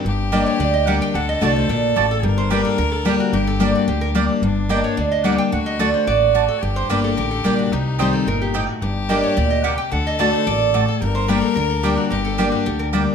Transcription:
<<
  \new Staff \with { instrumentName = "Resonator guitar played with a steel bar" } { \time 4/4 \key g \minor \tempo 4 = 219 r4 ees''8 cis''8 d''8 ees''8 fis''8 g''8 | fis''8 ees''8 d''8 c''8 d''4. a'8 | g'8 c''8 b'8 a'8 bes'8 a'8 g'8 fis'8 | bes'8 a'8 g'8 fis'8 g'8 bes'8 r4 |
r4 ees''8 cis''8 d''8 ees''8 fis''8 g''8 | fis''8 ees''8 d''8 c''8 d''4. a'8 | g'8 c''8 b'8 a'8 bes'8 a'8 g'8 fis'8 | g'4 c''8 a'8 bes'8 g'8 ees'8 fis'8 |
r4 ees''8 cis''8 d''8 ees''8 fis''8 g''8 | fis''8 ees''8 d''8 c''8 d''4. a'8 | g'8 c''8 b'8 a'8 bes'8 a'8 g'8 fis'8 | bes'8 a'8 g'8 fis'8 g'8 bes'8 r4 | }
  \new Staff \with { instrumentName = "Mandolin" } { \time 4/4 \key g \minor r4 <bes g' d'' g''>8 r4. <bes g' d'' g''>8 r8 | r4 <a fis' d'' a''>8 r4. <a fis' d'' a''>8 r8 | r4 <bes g' d'' g''>8 r4. <bes g' d'' g''>8 r8 | r4 <bes g' d'' g''>8 r4. <bes g' d'' g''>8 r8 |
r4 <bes g' d'' g''>8 r4. <bes g' d'' g''>8 r8 | r4 <a fis' d'' a''>8 r4. <a fis' d'' a''>8 r8 | r4 <bes g' d'' g''>8 r4. <bes g' d'' g''>8 r8 | r4 <c' g' ees'' g''>8 r4. <c' g' ees'' g''>8 r8 |
r4 <bes g' d'' g''>8 r4. <bes g' d'' g''>8 r8 | r4 <a fis' d'' a''>8 r4. <a fis' d'' a''>8 r8 | r4 <bes g' d'' g''>8 r4. <bes g' d'' g''>8 r8 | r4 <bes g' d'' g''>8 r4. <bes g' d'' g''>8 r8 | }
  \new Staff \with { instrumentName = "Fiddle" } { \time 4/4 \key g \minor g'1 | a'1 | bes'1 | g'2.~ g'8 r8 |
d'1 | fis'2 fis'2 | g'1 | ees'2.~ ees'8 r8 |
g'1 | a'1 | bes'1 | g'2.~ g'8 r8 | }
  \new Staff \with { instrumentName = "Steel-string acoustic guitar" } { \time 4/4 \key g \minor << { r4 <g bes d' g'>4 r4 <g bes d' g'>4 | r4 <d a d' fis'>4 r2 | r4 <g bes d' g'>4 r4 <g bes d' g'>4 | r4 <g bes d' g'>4 r4 <g bes d' g'>4 |
r4 <g bes d' g'>4 r4 <g bes d' g'>4 | r4 <d a d' fis'>4 r2 | r4 <g bes d' g'>4 r4 <g bes d' g'>4 | r4 <ees g c' g'>4 r2 |
r4 <g bes d' g'>4 r2 | r4 <d a d' fis'>4 r2 | r4 <g bes d' g'>4 r4 <g bes d' g'>4 | r4 <g bes d' g'>4 r4 <g bes d' g'>4 | } \\ { g,2 d2 | d2 bes,4 a,4 | g,2 d2 | g,2 d2 |
g,2 d2 | d2 bes,4 a,4 | g,2 d2 | c2 bes,4 a,4 |
g,2 bes,4 c4 | d2 bes,4 a,4 | g,2 d2 | g,2 d2 | } >> }
  \new Staff \with { instrumentName = "Upright bass" } { \clef bass \time 4/4 \key g \minor g,,2 d,2 | d,4 c,4 bes,,4 a,,4 | g,,2 d,2 | g,,2 d,2 |
g,,2 d,2 | d,2 a,,2 | g,,4 g,,4 a,,4 bes,,4 | c,2 g,,2 |
g,,2 d,2 | d,2 a,,2 | g,,2 d,2 | g,,2 d,2 | }
>>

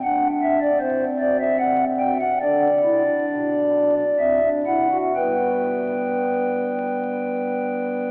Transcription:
<<
  \new Staff \with { instrumentName = "Pipe organ" } { \time 3/4 \key g \major \tempo 4 = 66 << { fis''8 e''16 d''16 c''8 d''16 e''16 fis''8 g''16 fis''16 | d''2 e''8 fis''8 | <g b g''>2. | } \\ { d'4 c'2 | d'8 e'16 d'4~ d'16 c'16 d'16 e'16 fis'16 | b'2. | } >> }
  \new Staff \with { instrumentName = "Pipe organ" } { \clef bass \time 3/4 \key g \major <e,, e,>8 <g,, g,>8 <a,, a,>8 <b,, b,>8 <c, c>8 <b,, b,>8 | <d, d>8 <c, c>8 <b,, b,>4 <a,, a,>8 <c, c>8 | <g,, g,>2. | }
>>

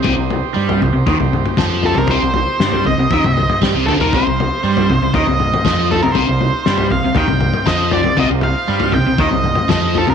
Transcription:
<<
  \new Staff \with { instrumentName = "Lead electric guitar" } { \time 4/4 \key c \minor \tempo 4 = 118 r2. r8 a'16 bes'16 | c''4. ees''4. r8 a'16 bes'16 | c''2 ees''4. a'16 bes'16 | c''4. f''8 g''4 ees''8 d''8 |
ees''8 f''4 g''8 ees''4 ees''8 a'16 bes'16 | }
  \new Staff \with { instrumentName = "Transistor combo organ" } { \time 4/4 \key c \minor << { <c' ees' c''>1~ | <c' ees' c''>1~ | <c' ees' c''>1~ | <c' ees' c''>1~ |
<c' ees' c''>1 | } \\ { g'1~ | g'1 | f'1~ | f'1~ |
f'1 | } >> }
  \new Staff \with { instrumentName = "Overdriven electric guitar" } { \clef bass \time 4/4 \key c \minor c16 c8 r16 g8 c16 c16 ees16 c8 r16 f8. c16 | c16 c8 r16 g8 c16 c16 ees16 c8 r16 g16 c16 d16 ees16 | c16 c8 r16 g8 c16 c16 ees16 c8 r16 f8. c16 | c16 c8 r16 g8 c16 c16 ees16 c8 r16 f8. c16 |
c16 c8 r16 g8 c16 c16 ees16 c8 r16 f8. c16 | }
  \new Staff \with { instrumentName = "Fingered electric bass" } { \clef bass \time 4/4 \key c \minor c,16 c,8 r16 g,8 c,16 c,16 ees,16 c,8 r16 f,8. c,16 | c,16 c,8 r16 g,8 c,16 c,16 ees,16 c,8 r16 g,16 c,16 d,16 ees,16 | c,16 c,8 r16 g,8 c,16 c,16 ees,16 c,8 r16 f,8. c,16 | c,16 c,8 r16 g,8 c,16 c,16 ees,16 c,8 r16 f,8. c,16 |
c,16 c,8 r16 g,8 c,16 c,16 ees,16 c,8 r16 f,8. c,16 | }
  \new DrumStaff \with { instrumentName = "Drums" } \drummode { \time 4/4 <bd tomfh>8 tomfh8 r16 tomfh16 tomfh8 <bd tomfh>16 tomfh16 toml16 <tomfh toml>16 <bd sn toml>8 tomfh16 tomfh16 | <bd tomfh>8 tomfh8 sn16 tomfh16 tomfh8 <bd tomfh>16 <tomfh toml>16 <tomfh toml>16 <tomfh toml>16 <bd sn>8 tomfh16 tomfh16 | <bd tomfh>8 tomfh8 r16 tomfh16 tomfh8 <bd tomfh>16 tomfh16 toml16 <tomfh toml>16 <bd sn toml>8 tomfh16 tomfh16 | <bd tomfh>8 tomfh8 sn16 tomfh16 tomfh8 <bd tomfh>16 <tomfh toml>16 <tomfh toml>16 <tomfh toml>16 <bd sn>8 tomfh16 tomfh16 |
<bd tomfh>8 tomfh8 r16 tomfh16 tomfh8 <bd tomfh>16 tomfh16 toml16 <tomfh toml>16 <bd sn toml>8 tomfh16 tomfh16 | }
>>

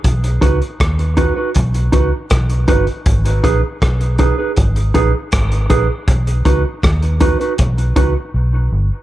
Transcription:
<<
  \new Staff \with { instrumentName = "Clean electric guitar" } { \time 4/4 \key b \major \tempo 4 = 80 r8 <dis' fis' b'>16 r8. <dis' fis' b'>16 <dis' fis' b'>16 r8 <dis' fis' b'>16 r8. <dis' fis' b'>16 r16 | r8 <dis' gis' b'>16 r8. <dis' gis' b'>16 <dis' gis' b'>16 r8 <dis' gis' b'>16 r8. <dis' gis' b'>16 r16 | r8 <dis' fis' b'>16 r8. <dis' fis' b'>16 <dis' fis' b'>16 r8 <dis' fis' b'>16 r4 r16 | }
  \new Staff \with { instrumentName = "Fingered electric bass" } { \clef bass \time 4/4 \key b \major b,,8 cis,16 r16 dis,8. r16 b,,8 cis,16 r16 b,,8 g,,16 r16 | gis,,8 ais,,16 r16 b,,8. r16 gis,,8 ais,,16 r16 gis,,8 ais,,16 r16 | b,,8 cis,16 r16 dis,8. r16 b,,8 cis,16 r16 b,,8 g,,16 r16 | }
  \new DrumStaff \with { instrumentName = "Drums" } \drummode { \time 4/4 <hh bd>16 hh16 <hh bd>16 hh16 <hh bd ss>16 hh16 <hh bd>8 <hh bd>16 hh16 <hh bd>8 <hh bd ss>16 hh16 <hh bd>16 hh16 | <hh bd>16 hh16 <hh bd>8 <hh bd ss>16 hh16 <hh bd>8 <hh bd>16 hh16 <hh bd>8 <hh bd ss>16 hh16 <hh bd>8 | <hh bd>16 hh16 <hh bd>8 <hh bd ss>16 hh16 <hh bd>16 hh16 <hh bd>16 hh16 <hh bd>8 r4 | }
>>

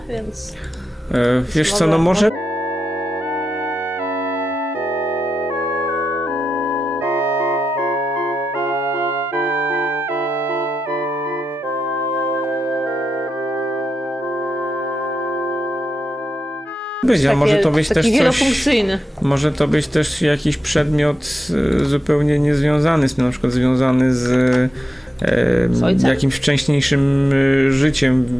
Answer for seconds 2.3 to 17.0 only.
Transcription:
<<
  \new Staff \with { instrumentName = "Oboe" } { \time 3/4 \key cis \minor \tempo 4 = 77 a''2.~ | a''8 r8 gis''8 fis''8 gis''4 | \key c \phrygian c'''8 c'''8 c'''8 c'''8 c'''8 c'''8 | b''8 b''8 b''8 b''8 b''8 b''8 |
g''2 g''4 | g''2 g''8 aes'8 | }
  \new Staff \with { instrumentName = "Flute" } { \time 3/4 \key cis \minor a''8 gis''8 a''8 r8 b''8 a''8 | gis''4 cis'''4 b''4 | \key c \phrygian bes''2 aes''8 c'''8 | b''8 a''8 g''8 a''8 b''8 r8 |
c'''4 e''8 f''8 g''4 | c'''2~ c'''8 r8 | }
  \new Staff \with { instrumentName = "Clarinet" } { \time 3/4 \key cis \minor cis''4 fis''4 e''4 | dis''4 cis''4 r4 | \key c \phrygian ees''4 des''4 f''4 | g''4 e''4 d''4 |
c''4. bes'8 g'8 r8 | f'2 r4 | }
  \new Staff \with { instrumentName = "French horn" } { \time 3/4 \key cis \minor e'4 dis'8 r8 cis'4 | fis'4 e'4 cis'4 | \key c \phrygian f'8 f'8 f'8 f'8 f'8 f'8 | f'8 f'8 f'8 f'8 f'8 f'8 |
e'2 e'4 | f'2 e'8 r8 | }
  \new Staff \with { instrumentName = "Bassoon" } { \clef bass \time 3/4 \key cis \minor fis,2~ fis,8 r8 | e,2. | \key c \phrygian des4 des4 des4 | d4 d4 d4 |
c2.~ | c2~ c8 r8 | }
>>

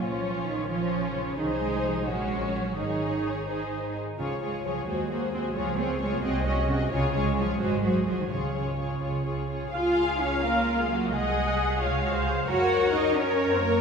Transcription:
<<
  \new Staff \with { instrumentName = "Violin section" } { \time 6/8 \key des \major \tempo 4. = 87 des''4. des''4. | c''4. des''4. | des''4. c''4 r8 | des''8 des''8 des''8 c''8 c''8 c''8 |
des''8 des''8 des''8 ees''8 ees''8 ees''8 | des''8 des''8 des''8 c''8 c''8 c''8 | des''8 des''8 des''8 des''8 des''8 des''8 | aes'4. f'4. |
aes'4. f'8 ges'8 aes'8 | bes'2. | }
  \new Staff \with { instrumentName = "Violin section" } { \time 6/8 \key des \major f'4. f'4. | aes'4. ges'4. | aes'4. aes'4 r8 | aes'8 aes'8 aes'8 aes'8 aes'8 aes'8 |
aes'8 aes'8 aes'8 aes'8 aes'8 aes'8 | aes'8 aes'8 aes'8 aes'8 aes'8 aes'8 | aes'8 aes'8 aes'8 aes'8 aes'8 aes'8 | f''4 des''8 bes'8. aes'16 ges'8 |
aes'2~ aes'8 r8 | ges''4 ees''8 des''8. c''16 bes'8 | }
  \new Staff \with { instrumentName = "Viola section" } { \time 6/8 \key des \major << { r2. | r2. | r2. | r2. |
r2. | r2. | r2. | f''2. |
ges''4. f''4. | des''4. des''4. | } \\ { des'4. des'4. | ees'4. des'4. | ees'4. ees'4 r8 | f'8 f'8 f'8 ges'8 ges'8 ges'8 |
f'8 f'8 f'8 ges'8 ges'8 ges'8 | f'8 f'8 f'8 ges'8 ges'8 ges'8 | f'8 f'8 f'8 f'8 f'8 f'8 | f''2. |
ees''4. des''8. c''8. | bes'4. bes'4. | } >> }
  \new Staff \with { instrumentName = "Cello section" } { \clef bass \time 6/8 \key des \major f4 ees8 f4 des8 | ees8 aes8 f16 ges16 aes4 ges8 | ees2~ ees8 r8 | des8 aes8 f16 ges16 aes8 bes8 c'16 aes16 |
f8 c'8 aes16 bes16 c'8 des'8 c8 | des8 aes8 f16 ges16 aes8 ges8 f16 ees16 | des2~ des8 r8 | f'4 des'8 bes8. aes16 ges8 |
aes2~ aes8 r8 | ges'4 ees'8 des'8. c'16 bes8 | }
  \new Staff \with { instrumentName = "Double bass section" } { \clef bass \time 6/8 \key des \major bes,,2. | c,4. bes,,4. | aes,,2~ aes,,8 r8 | des,4. ees,4. |
des,4. c,4. | des,4. aes,,4. | des,4. des,4. | des,2. |
c,4. des,4. | ges,2. | }
>>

